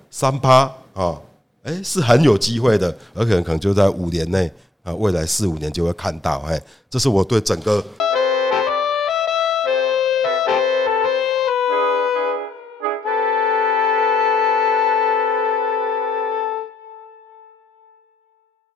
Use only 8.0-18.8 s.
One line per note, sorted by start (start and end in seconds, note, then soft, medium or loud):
8.00 8.11 E5 loud
8.10 8.83 C4 medium
8.10 8.83 G4 medium
8.10 8.83 A4 medium
8.10 8.83 B4 medium
8.15 8.48 C5 loud
8.51 8.59 G4 medium
8.51 8.59 A4 medium
8.51 8.71 C5 medium
8.69 9.10 D5 loud
9.09 9.26 E5 medium
9.27 9.68 E5 loud
9.64 9.92 C4 medium
9.64 9.92 G4 medium
9.64 9.92 A4 medium
9.64 9.92 C5 medium
9.64 10.27 C5 medium
10.24 10.36 C4 medium
10.24 10.36 G4 medium
10.24 10.36 A4 medium
10.24 10.36 B4 medium
10.24 10.45 E5 medium
10.44 11.22 C4 medium
10.44 11.23 G4 medium
10.44 10.57 G4 medium
10.44 11.23 A4 medium
10.44 10.56 A4 medium
10.44 11.23 B4 medium
10.44 10.89 C5 loud
10.87 11.07 A4 medium
11.06 11.51 C5 medium
11.49 12.36 B4 medium
11.69 12.04 D4 medium
11.69 12.05 E4 medium
11.69 12.05 G#4 medium
12.14 12.45 D4 medium
12.14 12.45 E4 medium
12.14 12.45 G#4 medium
12.81 12.95 D4 medium
12.81 12.96 E4 medium
12.81 12.96 G#4 medium
13.05 16.64 C4 medium
13.05 16.64 G4 medium
13.05 16.64 A4 medium
13.05 16.64 B4 medium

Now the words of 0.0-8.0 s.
三趴啊，哎，是很有机会的，而可能可能就在五年内啊，未来四五年就会看到。嘿，这是我对整个